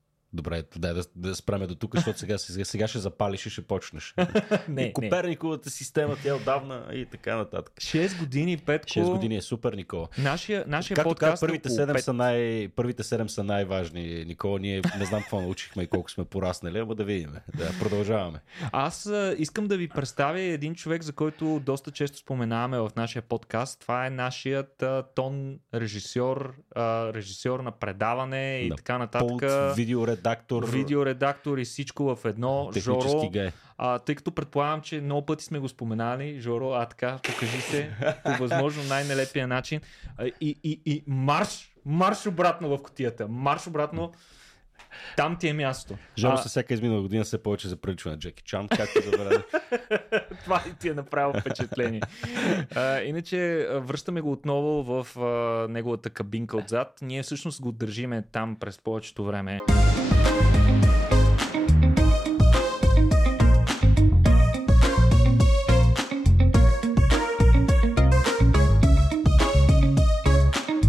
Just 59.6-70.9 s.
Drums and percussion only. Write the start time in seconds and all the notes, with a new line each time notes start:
59.68 kick, closed hi-hat, crash
59.97 closed hi-hat
60.11 kick
60.25 snare, clap, closed hi-hat
60.54 kick, closed hi-hat
60.83 kick, closed hi-hat
61.12 closed hi-hat
61.26 closed hi-hat
61.40 snare, clap, closed hi-hat
61.68 closed hi-hat
61.97 kick, closed hi-hat
62.26 closed hi-hat
62.40 kick
62.54 snare, clap, closed hi-hat
62.83 kick, closed hi-hat
63.11 kick, closed hi-hat
63.40 kick, closed hi-hat
63.54 closed hi-hat
63.69 snare, clap, closed hi-hat
63.97 closed hi-hat
64.26 kick, closed hi-hat
64.54 closed hi-hat
64.68 kick
64.83 snare, clap, closed hi-hat
65.12 kick, closed hi-hat
65.40 kick, closed hi-hat
65.69 closed hi-hat
65.83 closed hi-hat
65.97 snare, clap, closed hi-hat
66.26 closed hi-hat
66.54 kick, closed hi-hat
66.83 closed hi-hat
66.97 kick
67.11 snare, clap, closed hi-hat
67.40 kick, closed hi-hat
67.69 kick, closed hi-hat
67.97 closed hi-hat
68.12 closed hi-hat
68.26 snare, clap, closed hi-hat
68.55 open hi-hat
68.83 kick, closed hi-hat
69.12 closed hi-hat
69.26 kick
69.40 snare, clap, closed hi-hat
69.69 kick, closed hi-hat
69.97 kick, closed hi-hat
70.26 closed hi-hat
70.40 closed hi-hat
70.54 snare, clap, closed hi-hat
70.83 closed hi-hat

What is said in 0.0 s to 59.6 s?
Добре, дай да, да спреме до тук, защото сега, сега, сега ще запалиш и ще почнеш. не, Коперниковата не. система, тя е отдавна и така нататък. 6 години, Петко. 6 години е супер, Никола. Нашия, нашия Както подкаст така, първите 7, 5... са най, първите 7 са най-важни. Никола, ние не знам какво научихме и колко сме пораснали, ама да видим. Да, продължаваме. Аз искам да ви представя един човек, за който доста често споменаваме в нашия подкаст. Това е нашият а, тон режисьор, а, режисьор на предаване и на така нататък. Пулт, видеоред видеоредактор. Видеоредактор и всичко в едно. Жоро, а, тъй като предполагам, че много пъти сме го споменали, Жоро, а така, покажи се по възможно най-нелепия начин. А, и, и, и марш, марш обратно в котията. Марш обратно. Там ти е място. Жоро се всяка изминала година все повече за приличва на Джеки Чан, както забравя. Това и ти е направило впечатление. а, иначе връщаме го отново в а, неговата кабинка отзад. Ние всъщност го държиме там през повечето време.